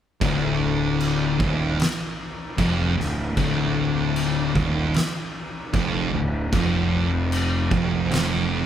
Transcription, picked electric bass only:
0.22 D1
1.40 D#1
2.58 F1
2.98 D1
3.37 D1
4.55 D#1
5.74 F1
6.13 D1
6.53 F1
7.72 F1
8.11 F1

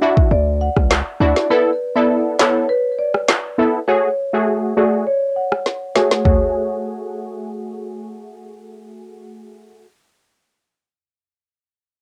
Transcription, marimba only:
0.02 E5
0.31 D5
0.61 F#5
1.21 D5
1.50 B4
1.96 D5
2.39 C#5
2.69 B4
2.99 D5
3.88 C#5
4.33 E5
4.77 D5
5.07 C#5
5.36 F#5
5.96 C#5
6.25 C#5

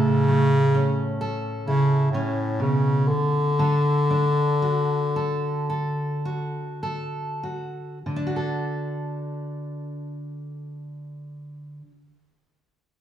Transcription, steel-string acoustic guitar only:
Already playing: A2 A4
0.28 A3
0.75 C#4
1.21 A4
1.68 E4
2.14 C#4
2.59 B2
3.59 D3 A4
4.10 D4
4.62 F#4
5.16 A4
5.70 A4
6.25 F#4
6.83 A4
7.43 F#4
8.06 D3
8.16 D4
8.27 F#4
8.36 A4

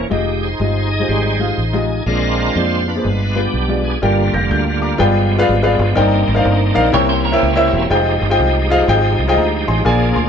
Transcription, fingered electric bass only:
0.11 F1
0.60 G1
1.09 G#1
1.58 A1
2.06 A#1
2.56 F2
3.05 G1
3.54 B1
4.03 G1
4.34 F1
4.51 D2
5.00 G1
5.49 G#1
5.79 G1
5.97 G1
6.28 G#1
6.45 G1
6.76 A#1
6.94 C2
7.43 C#2
7.73 E1
7.91 F1
8.21 G1
8.39 C2
8.88 G#1
9.19 C2
9.37 D2
9.68 A1
9.85 A#1
10.16 D2

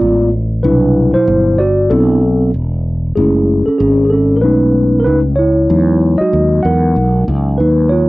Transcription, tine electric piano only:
Already playing: G#3 B3 F4 D5
0.63 B2 F#3 D4 E4 B4
1.14 E4 C5
1.58 F#4 D5
1.90 F#3 B3 C4 D4 E4 A4
3.16 G#3 A3 C#4 E4 G#4
3.66 C#4 A4
3.79 C#4 G#4
4.05 G#4
4.10 C#4 A4
4.36 A#4
4.41 G#3 A3 C#4 D#4 B4
5.00 A#4
5.04 D#4 B4
5.36 E4 C#5
5.69 F#3 G#3 D#4
6.18 F#4 D#5
6.63 A#4 F#5
7.58 D#4 B4
7.89 F4 C#5

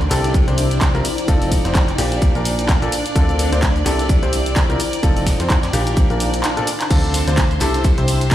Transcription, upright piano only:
0.11 C3 C4 E4 G4 A4
0.48 C3 C4 E4 G4 C5
0.95 F3 C4 E4 G4 A#4
1.28 F3 C4 D#4 F4 A4
1.65 F3 C4 D#4 F4 C5
1.98 A#2 A#3 D4 F4 G4
2.35 A#2 A#3 D4 F4 A#4
2.82 A#2 A#3 D4 F4 A4
3.15 D3 C4 D4 F4 A4
3.52 D3 C4 D4 F4 C5
3.86 C3 C4 E4 G4 A4
4.23 C3 C4 E4 G4 C5
4.69 F3 C4 E4 G4 A#4
5.03 F3 C4 D#4 F4 A4
5.40 F3 C4 D#4 F4 C5
5.73 A#2 A#3 D4 F4 G4
6.10 A#2 A#3 D4 F4 A#4
6.57 A#2 A#3 D4 F4 A4
6.91 D3 C4 D4 F4 A4
7.27 D3 C4 D4 F4 C5
7.61 C3 C4 E4 G4 A4
7.98 C3 C4 E4 G4 C5

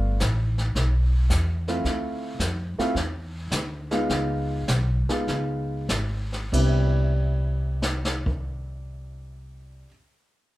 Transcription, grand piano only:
Already playing: A3 B3 D4 F4
1.68 A3 C4 E4 F4
2.79 A3 C4 E4 F4
3.91 G#3 B3 D#4 F4
5.09 G#3 B3 D#4 F4
6.52 C3 G3 B3 D4 E4

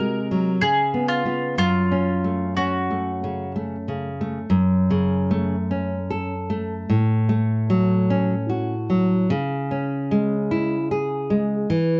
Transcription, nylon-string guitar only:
Already playing: C3 F#4
0.00 G#3
0.31 F#3
0.62 C#3
0.94 B3
1.25 B3 F4
1.58 F#2
1.91 C#4
2.24 A3
2.57 C#4
2.91 A3
3.24 C#3
3.56 A3
3.88 C#3
4.21 A3
4.50 F#2
4.90 C#3
5.31 A3
5.71 C#4
6.10 A4
6.50 A3
6.89 A2
7.29 A3
7.70 F#3
8.10 C#4
8.50 F#4
8.90 F#3
9.30 C#3
9.71 C#4
10.11 G#3
10.51 E4
10.91 G#4
11.30 G#3
11.70 E3

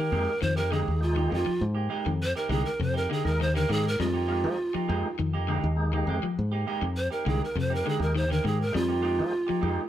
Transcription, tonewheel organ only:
0.12 G#3 A#3 D#4 G4
0.70 G#3 A#3 D#4 G4
1.00 G#3 A#3 D#4 G4
3.24 G#3 A#3 D#4 A#4
3.99 G#3 A#3 D#4 A#4
4.29 D#4 F4
4.44 G#3 A#3 D#4 G4
4.88 G#3 A#3 D#4 G4
5.47 G#3 A#3 D#4 G4
5.76 G#3 A#3 D#4 G4
7.99 G#3 A#3 D#4 G4
8.72 G#3 A#3 D#4 G4
9.03 D#4 G4
9.19 G#3 A#3 D#4 G4
9.62 G#3 A#3 D#4 G4

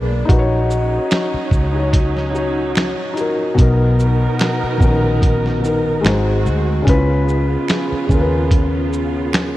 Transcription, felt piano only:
Already playing: A#3 G#4 B4 D5
0.25 D#4 F#4
0.32 B4
0.39 C#5
1.72 D#4 F#4
1.79 C#5
2.31 D#4 F#4
2.38 C#5
3.13 D#4 F#4
3.20 A#4
3.54 B2 B3
3.59 D#4 A#4
4.77 D#3 B3
4.82 C#4 A#4
4.88 D#4
5.60 D#3 B3
5.65 D#4 A#4
6.01 G#3 D#4
6.05 F#4 C5
6.82 C#3 C#4
6.87 E4 B4
6.93 F4
8.07 C#3 C#4
8.12 F4 A#4
8.21 B4

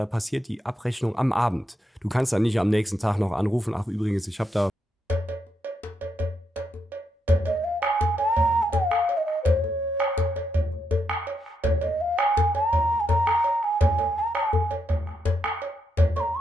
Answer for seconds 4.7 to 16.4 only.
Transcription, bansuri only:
7.28 C#5
7.46 D#5
7.64 F5
7.82 G#5
8.18 A#5
8.62 G#5
8.71 F5
9.17 D#5
9.25 D#5
9.43 C5
9.57 C#5
11.64 C#5
11.82 D#5
12.01 F5
12.18 G#5
12.55 A#5
13.00 G#5
13.08 A#5
13.64 G#5
13.81 G#5
14.19 A#5
14.35 G#5
16.16 C#6
16.20 A#5
16.35 C#6

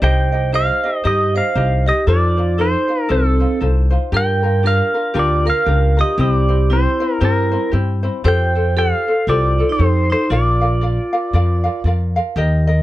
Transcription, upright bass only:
0.02 C2
1.05 G2
1.56 C2
2.07 F2
3.10 C2
3.62 C2
4.12 G2
5.15 D2
5.67 C#2
6.18 C2
7.21 G2
7.73 G2
8.24 F2
9.27 C2
9.79 F2
10.30 A#1
11.33 F2
11.84 F2
12.36 D#2

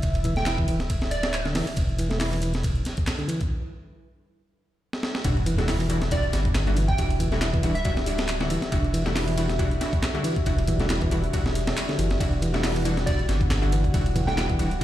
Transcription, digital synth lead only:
0.37 G5
0.46 G5
1.11 D5
6.12 D5
6.88 G5
6.97 G5
7.75 E5
7.85 E5
13.06 D5
14.27 G5
14.37 G5

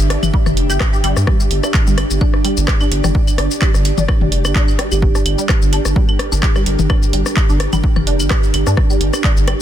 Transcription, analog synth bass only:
0.00 G1
0.23 G1
0.46 F1
0.70 G1
1.04 G1
1.17 G2
1.51 G1
1.87 G1
2.10 G1
2.57 G1
2.91 G1
3.04 G1
3.38 G1
3.74 G1
3.98 G1
4.21 F1
4.45 G1
4.92 G1
5.26 G1
5.62 G1
5.85 G1
6.32 G1
6.66 G1
6.79 G1
7.13 G1
7.49 G1
7.73 G1
7.96 F1
8.20 G1
8.54 G1
8.67 G2
9.01 G1
9.37 G1

